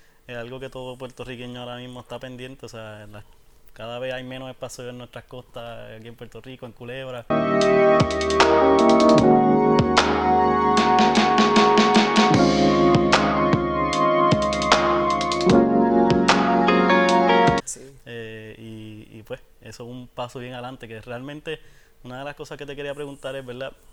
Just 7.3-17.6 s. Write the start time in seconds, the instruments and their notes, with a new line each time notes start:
Already playing: 808-style bass D#1, synth keys D#3 G3 A#3 C#4 E4, analog synth pad G4 D#5 E5 C#6
7.61 closed hi-hat
8.00 808-style bass D#2, kick, closed hi-hat
8.11 closed hi-hat
8.21 closed hi-hat
8.30 closed hi-hat
8.40 synth keys E4 A#4, clap, closed hi-hat
8.61 synth keys C#4 G4
8.79 synth keys A#3 E4, closed hi-hat
8.89 closed hi-hat
9.00 synth keys A#3 D#4, closed hi-hat
9.09 closed hi-hat
9.14 808-style bass D#1, synth keys D#3 G#3, analog synth pad G#4 F#5 A#5, kick, closed hi-hat
9.19 synth keys A#3 C#4
9.23 synth keys F#4
9.58 808-style bass A#1
9.79 808-style bass D#2, kick
9.97 clap, closed hi-hat
10.77 snare, closed hi-hat
10.99 snare
11.15 snare, closed hi-hat
11.38 snare
11.56 snare, closed hi-hat
11.78 snare
11.95 snare, closed hi-hat
12.16 snare, closed hi-hat
12.30 808-style bass C#2, synth keys D#3 G#3, analog synth pad F4 D#5 C6, kick, crash
12.34 synth keys C4 C#4
12.39 synth keys F4
12.95 808-style bass C#2, kick
13.12 clap, closed hi-hat
13.53 808-style bass C#2, kick
13.93 closed hi-hat
14.31 808-style bass C#2, kick, closed hi-hat
14.42 closed hi-hat
14.53 closed hi-hat
14.62 closed hi-hat
14.72 clap, closed hi-hat
15.10 closed hi-hat
15.21 closed hi-hat
15.32 closed hi-hat
15.41 closed hi-hat
15.46 808-style bass F#1, synth keys F#3 G#3, analog synth pad F#3 F5 G#5 A#5, kick, closed hi-hat
15.50 synth keys A#3 C#4
15.55 synth keys F4
16.10 808-style bass F#1, kick
16.28 clap, closed hi-hat
16.68 clean electric guitar C4 G#4
16.90 clean electric guitar F4 C#5
17.09 closed hi-hat
17.29 clean electric guitar C#4 A#4
17.47 808-style bass F#1, kick, closed hi-hat